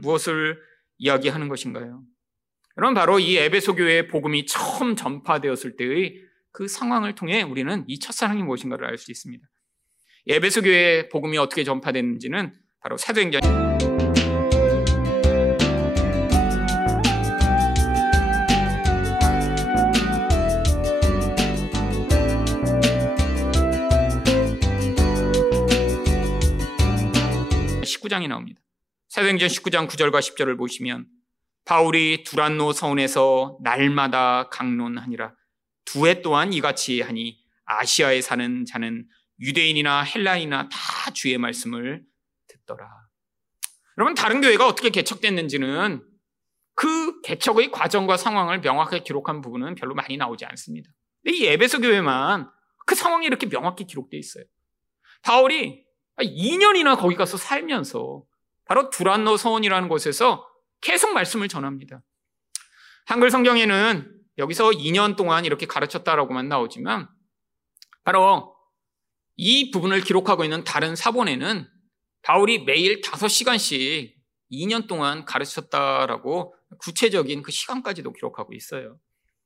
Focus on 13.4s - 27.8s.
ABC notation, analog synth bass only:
X:1
M:4/4
L:1/16
Q:1/4=83
K:G
V:1 name="Analog synth bass" clef=bass
D,,3 E,,3 B,,,4 C,,2 D,,2 F,,,2 | G,,,3 A,,,3 B,,,4 A,,,2 G,,,2 F,,,2 | G,,,3 A,,,3 E,,,4 F,,,2 G,,,2 _A,,,2 | A,,,3 B,,,3 C,,4 B,,,2 A,,,2 G,,,2 |
G,,,3 B,,,3 G,,,4 A,,,2 B,,,2 F,,,2 |]